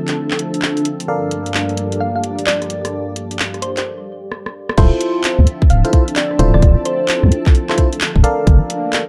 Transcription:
0.00 1.05 D3 medium
0.00 3.81 F3 medium
0.00 1.05 C4 medium
0.00 1.92 D4 medium
0.00 1.06 E4 medium
0.00 1.06 F4 medium
0.00 1.06 A4 medium
0.00 1.08 A4 medium
0.00 1.06 C5 medium
0.00 1.05 E5 medium
0.00 3.81 A5 medium
0.08 clap medium
0.08 closed hi-hat medium
0.31 clap medium
0.39 closed hi-hat loud
0.54 closed hi-hat medium
0.62 clap loud
0.77 closed hi-hat soft
0.85 closed hi-hat loud
1.00 closed hi-hat medium
1.08 3.83 G2 medium
1.08 3.83 A#3 medium
1.08 3.83 D4 medium
1.08 3.85 G4 medium
1.08 4.76 A4 medium
1.08 4.76 A#4 medium
1.08 4.76 D5 medium
1.08 4.76 F5 medium
1.16 3.86 D5 medium
1.31 closed hi-hat medium
1.46 closed hi-hat medium
1.54 clap loud
1.69 closed hi-hat soft
1.77 closed hi-hat loud
1.92 closed hi-hat medium
2.00 2.10 F5 medium
2.16 2.21 F5 medium
2.24 closed hi-hat loud
2.39 closed hi-hat medium
2.47 2.82 D5 medium
2.47 clap loud
2.62 cross-stick soft
2.62 closed hi-hat soft
2.70 closed hi-hat medium
2.85 cross-stick medium
2.85 closed hi-hat medium
3.16 closed hi-hat medium
3.31 closed hi-hat medium
3.39 clap loud
3.54 cross-stick soft
3.54 closed hi-hat soft
3.62 3.72 C5 medium
3.62 closed hi-hat loud
3.77 3.83 C5 medium
3.77 clap medium
3.77 closed hi-hat medium
4.32 cross-stick medium
4.46 cross-stick medium
4.69 cross-stick medium
4.78 4.90 D1 loud
4.78 9.09 F3 medium
4.78 8.43 C4 medium
4.78 9.09 D4 medium
4.78 5.47 E4 loud
4.78 5.47 F4 medium
4.78 5.47 A4 medium
4.78 5.47 C5 loud
4.78 8.43 E5 medium
4.78 9.09 A5 medium
4.78 kick loud
4.78 closed hi-hat medium
4.78 crash loud
5.01 8.47 A4 medium
5.01 closed hi-hat loud
5.24 clap loud
5.24 closed hi-hat medium
5.39 5.46 D2 loud
5.47 closed hi-hat loud
5.62 kick loud
5.70 5.83 D1 medium
5.70 5.79 F5 medium
5.70 closed hi-hat medium
5.84 5.92 E4 medium
5.84 5.92 F4 medium
5.84 5.92 A4 medium
5.84 5.92 C5 medium
5.84 5.90 F5 medium
5.84 closed hi-hat medium
5.93 6.04 E4 medium
5.93 6.04 F4 medium
5.93 6.04 A4 medium
5.93 6.04 C5 medium
5.93 kick medium
5.93 closed hi-hat loud
6.08 closed hi-hat medium
6.16 6.51 D5 medium
6.16 clap loud
6.16 closed hi-hat medium
6.31 cross-stick soft
6.39 6.52 D1 loud
6.39 7.66 E4 medium
6.39 7.66 F4 medium
6.39 7.66 A4 medium
6.39 7.66 C5 loud
6.39 closed hi-hat loud
6.54 6.61 D1 loud
6.54 6.68 D5 medium
6.54 cross-stick medium
6.62 6.75 D1 loud
6.62 kick loud
6.62 closed hi-hat medium
6.85 7.32 C5 medium
6.85 closed hi-hat loud
7.08 clap loud
7.08 closed hi-hat medium
7.23 7.30 D2 loud
7.23 cross-stick soft
7.32 closed hi-hat loud
7.46 kick loud
7.46 clap medium
7.55 closed hi-hat medium
7.69 7.76 E4 medium
7.69 7.76 F4 medium
7.69 7.76 A4 medium
7.69 7.76 C5 medium
7.69 clap medium
7.77 7.88 E4 medium
7.77 7.88 F4 medium
7.77 7.88 A4 medium
7.77 7.88 C5 medium
7.77 kick medium
7.77 closed hi-hat loud
7.93 closed hi-hat medium
8.01 clap loud
8.01 closed hi-hat medium
8.16 8.23 D1 loud
8.16 kick medium
8.24 9.09 A4 medium
8.24 9.09 A#4 medium
8.24 9.09 D5 medium
8.24 9.09 F5 loud
8.24 closed hi-hat loud
8.47 8.59 G1 loud
8.47 9.09 A#3 medium
8.47 9.09 D4 medium
8.47 9.09 G4 medium
8.47 kick loud
8.47 closed hi-hat medium
8.65 9.09 D5 medium
8.70 closed hi-hat loud
8.93 clap loud
8.93 closed hi-hat medium

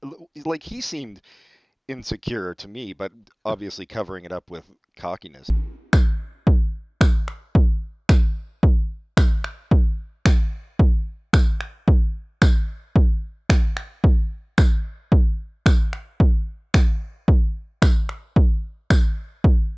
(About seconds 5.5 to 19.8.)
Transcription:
5.93 finger snap loud
5.93 kick loud
5.93 tambourine medium
6.47 kick loud
7.01 finger snap loud
7.01 kick loud
7.01 tambourine medium
7.28 finger snap medium
7.55 kick loud
8.09 finger snap loud
8.09 kick loud
8.09 tambourine medium
8.63 kick loud
9.17 finger snap loud
9.17 kick loud
9.17 tambourine medium
9.44 finger snap medium
9.71 kick loud
10.25 finger snap loud
10.25 kick loud
10.25 tambourine medium
10.79 kick loud
11.33 finger snap loud
11.33 kick loud
11.33 tambourine medium
11.61 finger snap medium
11.88 kick loud
12.42 finger snap loud
12.42 kick loud
12.42 tambourine medium
12.96 kick loud
13.50 finger snap loud
13.50 kick loud
13.50 tambourine medium
13.77 finger snap medium
14.04 kick loud
14.58 finger snap loud
14.58 kick loud
14.58 tambourine medium
15.12 kick loud
15.66 finger snap loud
15.66 kick loud
15.66 tambourine medium
15.93 finger snap medium
16.20 kick loud
16.74 finger snap loud
16.74 kick loud
16.74 tambourine medium
17.28 kick loud
17.82 finger snap loud
17.82 kick loud
17.82 tambourine medium
18.09 finger snap medium
18.36 kick loud
18.90 finger snap loud
18.90 kick loud
18.90 tambourine medium
19.44 kick loud

